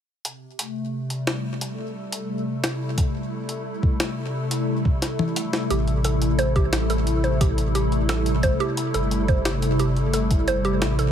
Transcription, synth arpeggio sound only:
5.70 5.77 G4 medium
6.05 6.11 A4 medium
6.39 6.49 C5 loud
6.56 6.66 G4 medium
6.90 7.06 A4 medium
7.24 7.34 C5 medium
7.41 7.47 G4 medium
7.75 7.81 G4 medium
8.09 8.15 A4 medium
8.43 8.54 C5 loud
8.60 8.71 G4 loud
8.94 9.10 A4 medium
9.28 9.39 C5 medium
9.45 9.52 G4 medium
9.80 9.86 G4 medium
10.14 10.20 A4 medium
10.48 10.58 C5 loud
10.65 10.75 G4 loud
10.99 11.11 A4 medium

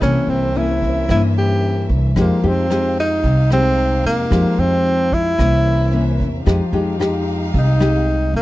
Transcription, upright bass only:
0.01 0.14 C2 medium
0.27 1.04 C2 medium
1.09 1.85 G2 medium
1.89 2.14 C2 medium
2.16 2.29 F2 medium
2.43 3.20 F2 medium
3.23 4.00 C2 medium
4.04 4.29 F2 medium
4.31 4.44 F2 medium
4.58 5.35 F2 medium
5.39 6.16 C2 medium
6.20 6.45 E2 medium
6.46 6.59 F2 medium
6.72 7.49 F2 medium
7.54 8.31 C2 medium
8.33 8.42 F2 medium

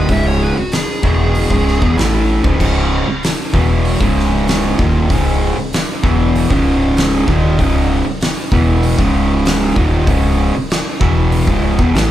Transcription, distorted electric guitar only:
0.10 0.55 C#2 medium
0.10 0.55 G#2 loud
0.10 0.56 C#3 loud
0.58 muted distorted electric guitar stroke medium
1.03 1.49 E2 medium
1.03 1.49 B2 medium
1.03 1.49 E3 loud
1.51 1.81 C#2 medium
1.51 1.81 G#2 loud
1.51 1.81 C#3 loud
1.82 1.96 E2 loud
1.82 1.96 B2 loud
1.97 2.43 A2 loud
1.97 2.43 E3 loud
1.97 2.43 A3 loud
2.44 2.59 C#2 medium
2.44 2.59 G#2 medium
2.60 3.06 C#2 loud
2.60 3.06 G#2 loud
2.60 3.06 C#3 loud
3.07 muted distorted electric guitar stroke medium
3.53 3.99 E2 medium
3.53 3.99 B2 medium
3.53 4.00 E3 loud
4.01 4.78 C#2 medium
4.01 4.78 G#2 medium
4.01 4.78 C#3 loud
4.78 5.09 D#2 loud
4.78 5.09 A#2 loud
4.78 5.09 D#3 loud
5.10 5.56 C#2 loud
5.10 5.56 G#2 loud
5.10 5.56 C#3 loud
5.57 muted distorted electric guitar stroke medium
6.04 6.49 E2 medium
6.04 6.49 B2 loud
6.04 6.49 E3 loud
6.50 7.26 C#2 loud
6.50 7.27 G#2 loud
6.50 7.27 C#3 loud
7.27 7.58 D#2 loud
7.27 7.58 A#2 loud
7.27 7.58 D#3 loud
7.59 8.05 C#2 medium
7.59 8.05 G#2 loud
7.59 8.05 C#3 loud
8.06 muted distorted electric guitar stroke medium
8.52 8.98 E2 medium
8.52 8.98 B2 loud
8.52 8.98 E3 loud
8.99 9.76 C#2 loud
8.99 9.76 G#2 loud
8.99 9.76 C#3 loud
9.77 10.07 D#2 loud
9.77 10.07 A#2 medium
9.77 10.07 D#3 loud
10.07 10.53 C#2 loud
10.07 10.54 G#2 loud
10.07 10.54 C#3 loud
10.55 muted distorted electric guitar stroke medium
11.00 11.47 E2 medium
11.00 11.47 B2 loud
11.00 11.47 E3 loud
11.48 11.78 C#2 loud
11.48 11.79 G#2 loud
11.48 11.79 C#3 loud
11.79 11.94 E2 loud
11.79 11.94 B2 loud
11.95 12.10 A2 loud
11.95 12.10 E3 loud
11.95 12.10 A3 loud

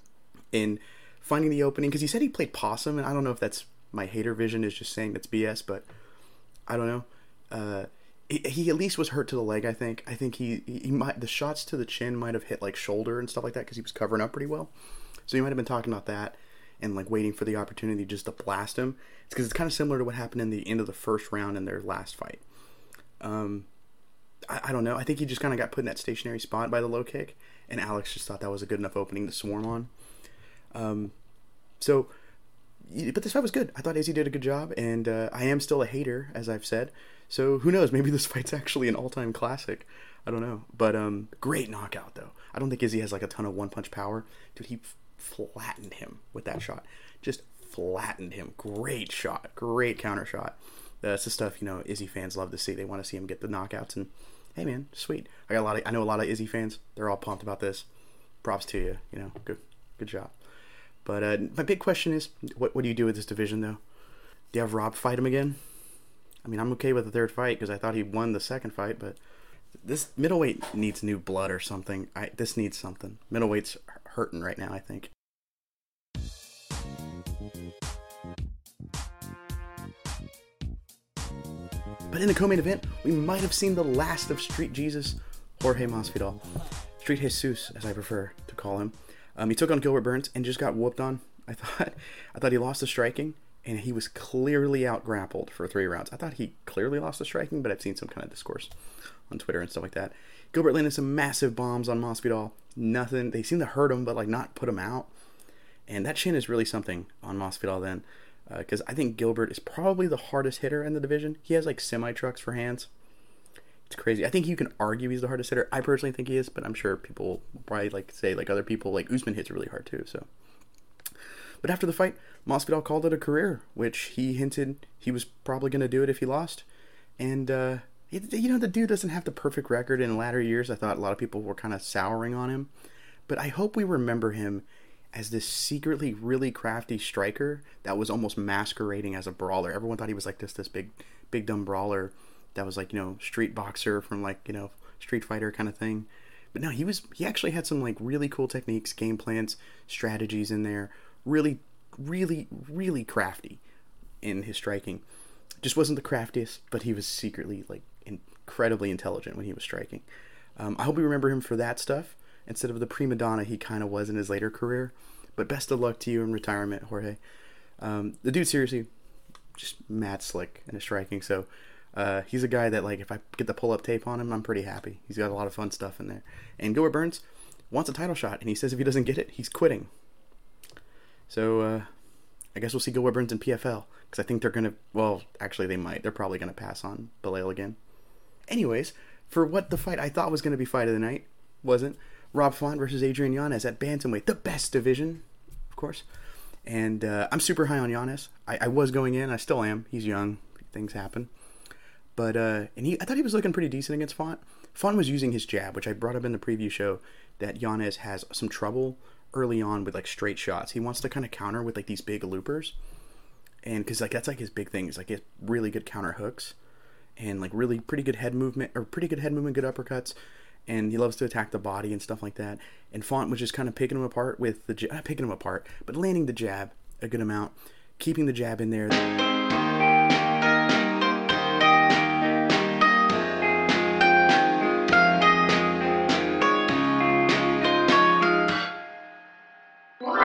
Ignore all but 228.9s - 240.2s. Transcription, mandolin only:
228.90 229.18 D#5 medium
229.19 230.42 C5 medium
230.42 231.01 A#4 medium
231.01 231.09 C5 medium
231.29 231.58 C5 medium
231.61 232.80 D#5 medium
232.81 234.05 D#5 medium
234.01 234.92 G5 medium
234.93 235.23 F5 loud
235.22 236.37 D#5 medium
236.42 237.57 C#5 medium
237.64 237.92 C5 medium
237.92 238.22 C#5 medium
238.22 239.97 F5 medium

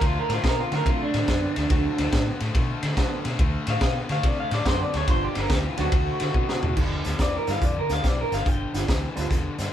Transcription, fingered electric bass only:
0.01 0.18 D2 medium
0.29 0.38 A2 medium
0.44 0.61 B2 medium
0.72 0.81 D3 medium
0.86 1.03 C3 loud
1.14 1.23 A2 medium
1.28 1.45 F#2 medium
1.57 1.65 D2 medium
1.70 1.87 D2 medium
1.99 2.07 D2 medium
2.13 2.30 A2 medium
2.41 2.50 A2 loud
2.55 2.72 B2 medium
2.83 2.92 D3 loud
2.97 3.14 C3 medium
3.25 3.34 B2 medium
3.39 3.56 D2 loud
3.67 3.76 A2 medium
3.81 3.98 B2 medium
4.10 4.18 D3 loud
4.24 4.41 C3 loud
4.51 4.60 A2 medium
4.66 4.83 F#2 medium
4.94 5.03 D2 medium
5.08 5.25 G1 loud
5.36 5.45 G1 medium
5.50 5.67 D2 medium
5.79 5.87 D2 loud
6.21 6.30 D3 loud
6.35 6.52 C3 medium
6.63 6.72 B2 medium
6.77 6.94 G1 medium
7.05 7.14 D2 medium
7.19 7.36 E2 medium
7.48 7.57 G2 medium
7.62 7.79 F2 medium
7.90 7.98 D2 medium
8.04 8.21 B1 medium
8.32 8.41 G1 medium
8.46 8.63 G1 medium
8.74 8.83 G1 medium
8.89 9.06 D2 medium
9.17 9.26 D2 medium
9.31 9.48 E2 loud
9.59 9.67 G2 medium

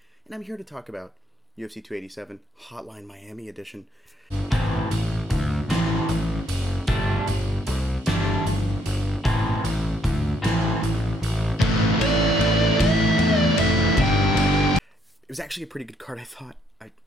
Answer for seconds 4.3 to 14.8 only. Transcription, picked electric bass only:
4.30 4.40 G1 medium
4.52 4.80 A1 medium
4.91 5.20 A1 medium
5.31 5.59 D2 medium
5.69 5.98 A1 medium
6.09 6.38 A1 medium
6.48 6.77 F#1 medium
6.88 7.17 G1 medium
7.28 7.56 G1 medium
7.67 7.96 C2 medium
8.07 8.36 G1 medium
8.45 8.74 G1 medium
8.86 9.14 G1 medium
9.25 9.54 A1 medium
9.64 9.93 A1 medium
10.04 10.33 D2 medium
10.43 10.72 A1 medium
10.82 11.11 A1 medium
11.21 11.50 A1 medium
11.61 11.91 A1 medium
11.99 12.29 A1 medium
12.39 12.69 A1 medium
12.79 13.09 A1 medium
13.18 13.48 E2 loud
13.58 13.88 F1 medium
13.97 14.27 G1 loud
14.35 14.65 G1 loud
14.74 14.79 G1 medium

